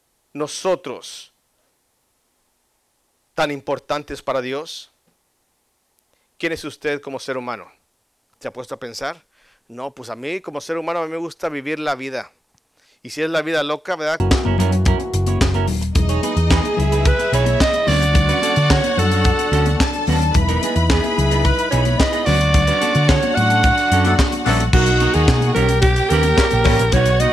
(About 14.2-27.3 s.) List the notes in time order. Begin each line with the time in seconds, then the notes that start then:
Already playing: E3 A#3 F#4
14.31 muted clean electric guitar stroke, kick, snare, clap, muted conga
14.45 F#1 C#4 E4 A#4, muted conga, high conga
14.58 F#2 C#4 E4 A#4, closed hi-hat, low conga
14.72 muted clean electric guitar stroke, closed hi-hat
14.85 C#4 E4 A#4, kick, closed hi-hat, muted conga
15.00 muted clean electric guitar stroke, closed hi-hat, muted conga
15.14 F#1, muted clean electric guitar stroke, closed hi-hat
15.27 C#4 E4 C#5, closed hi-hat, high conga
15.41 F#1, muted clean electric guitar stroke, kick, snare, clap, muted conga
15.54 C#4 E4 A#4, closed hi-hat, muted conga, high conga
15.68 D#1, muted clean electric guitar stroke, open hi-hat, high conga, low conga
15.81 muted clean electric guitar stroke, closed hi-hat
15.95 E1 E3 G#3 D#4 G#4 D#5, muted clean electric guitar stroke, kick, closed hi-hat, muted conga, low conga
16.09 D#4 G#4 C#5, closed hi-hat
16.23 D#4 G#4 B4, closed hi-hat, high conga
16.37 E2, muted clean electric guitar stroke, closed hi-hat
16.50 D#4 G#4 B4, kick, snare, clap, muted conga
16.63 muted clean electric guitar stroke, closed hi-hat, muted conga, high conga
16.77 C#2 E4 E5, muted clean electric guitar stroke, closed hi-hat, low conga
16.92 D#4 G#4 B4, closed hi-hat
17.05 B4, muted clean electric guitar stroke, kick, closed hi-hat, muted conga
17.19 muted clean electric guitar stroke, closed hi-hat, muted conga
17.33 B1 D#4 G#4 B4 C#5, closed hi-hat
17.46 muted clean electric guitar stroke, closed hi-hat, high conga
17.60 D#5, kick, snare, clap
17.74 muted clean electric guitar stroke, closed hi-hat, muted conga
17.87 D2 D3 F#3 C#4 D4 F#4 B4 D5 F#5, snare, open hi-hat, high conga, low conga
18.02 muted clean electric guitar stroke, closed hi-hat
18.14 muted clean electric guitar stroke, kick, closed hi-hat, muted conga, low conga
18.28 C#4 F#4 B4, closed hi-hat, muted conga
18.42 C#4 F#4 A4, closed hi-hat, high conga
18.56 D3, muted clean electric guitar stroke, closed hi-hat
18.70 C#4 F#4 A4 C#5, kick, snare, clap, muted conga
18.84 muted clean electric guitar stroke, closed hi-hat, muted conga, high conga
18.97 F#2 A4, muted clean electric guitar stroke, closed hi-hat, low conga
19.11 C#4 F#4 A4, closed hi-hat
19.24 kick, closed hi-hat
19.39 muted clean electric guitar stroke, closed hi-hat, muted conga
19.52 D2 C#4 F#4 A4, closed hi-hat
19.66 muted clean electric guitar stroke, closed hi-hat, high conga
19.79 A4 A5, kick, snare, clap
19.93 muted clean electric guitar stroke, closed hi-hat, muted conga
20.07 D#2 C#4 F#4 B4, open hi-hat, high conga, low conga
20.21 muted clean electric guitar stroke, closed hi-hat
20.34 E1 G#3 D#4 E4 B4 B5, muted clean electric guitar stroke, kick, closed hi-hat, low conga
20.48 B3 D#4 A#4, closed hi-hat, muted conga
20.63 B3 D#4 G#4, closed hi-hat, high conga
20.76 E2, muted clean electric guitar stroke, closed hi-hat
20.90 B3 D#4 G#4, kick, snare, clap, muted conga
21.04 muted clean electric guitar stroke, closed hi-hat, muted conga, high conga
21.17 C#2, muted clean electric guitar stroke, closed hi-hat, low conga
21.31 B3 D#4 G#4, closed hi-hat
21.44 B4, muted clean electric guitar stroke, kick, closed hi-hat, muted conga
21.58 muted clean electric guitar stroke, closed hi-hat
21.71 B1 B3 D#4 G#4 C#5, closed hi-hat
21.85 muted clean electric guitar stroke, closed hi-hat, high conga
21.99 D#5, muted clean electric guitar stroke, kick, snare, clap, muted conga
22.12 B3 D#4 G#4, closed hi-hat
22.25 D2 D3 F#3 C#4 D4 F#4 B4 D5 F#5, snare, open hi-hat, high conga, low conga
22.41 closed hi-hat
22.54 muted clean electric guitar stroke, kick, closed hi-hat, muted conga, low conga
22.67 C#4 F#4 B4, closed hi-hat, muted conga
22.81 C#4 F#4 A4, closed hi-hat, high conga
22.95 D3, muted clean electric guitar stroke, closed hi-hat
23.09 C#4 F#4 A4 C#5, kick, snare, clap, muted conga
23.22 muted clean electric guitar stroke, closed hi-hat, muted conga, high conga
23.35 A2 F#5, muted clean electric guitar stroke, closed hi-hat, low conga
23.50 C#4 F#4 A4, closed hi-hat
23.64 kick, closed hi-hat
23.78 muted clean electric guitar stroke, closed hi-hat
23.92 F#2 C#4 F#4 A4, closed hi-hat
24.04 F#3 A3 D4 A4, muted clean electric guitar stroke, closed hi-hat, high conga
24.19 kick, snare, clap
24.32 muted clean electric guitar stroke, closed hi-hat, high conga
24.45 A#1 F#3 A3 C#4 D4 F#4 A4 B4, snare, open hi-hat, high conga, low conga
24.60 muted clean electric guitar stroke, closed hi-hat
24.73 B1 B2 A#3 D#4 F#4 A#4 F#5, kick, crash, muted conga, low conga
24.86 closed hi-hat
25.00 D#4 F#4 A#4, closed hi-hat, high conga
25.14 D#2 D#4 F#4 G#4 A#4, closed hi-hat
25.28 B2, kick, snare, clap, muted conga
25.41 muted clean electric guitar stroke, closed hi-hat, muted conga, high conga
25.54 B1 C#3 B3 C#4 G4 A#4 C#5 G5, closed hi-hat, low conga
25.69 muted clean electric guitar stroke, closed hi-hat
25.81 G4, muted clean electric guitar stroke, kick, closed hi-hat
25.96 muted clean electric guitar stroke, closed hi-hat
26.09 D#2 C#4 G4 A#4 B4, closed hi-hat
26.23 muted clean electric guitar stroke, closed hi-hat, high conga
26.37 G3 A#3 C#4 A#4, kick, snare, clap, muted conga
26.51 A#1, muted clean electric guitar stroke, closed hi-hat, muted conga, high conga
26.64 A1 G3 A#3 C#4 G4 A#4, kick, snare, open hi-hat, high conga
26.68 B4
26.79 A#1, muted clean electric guitar stroke, closed hi-hat
26.92 B1 B2 G#3 D#4 F#4 C#5 F#5, kick, closed hi-hat, low conga
26.96 B4
27.06 closed hi-hat
27.20 D#4 F#4 B4 D#5, closed hi-hat, high conga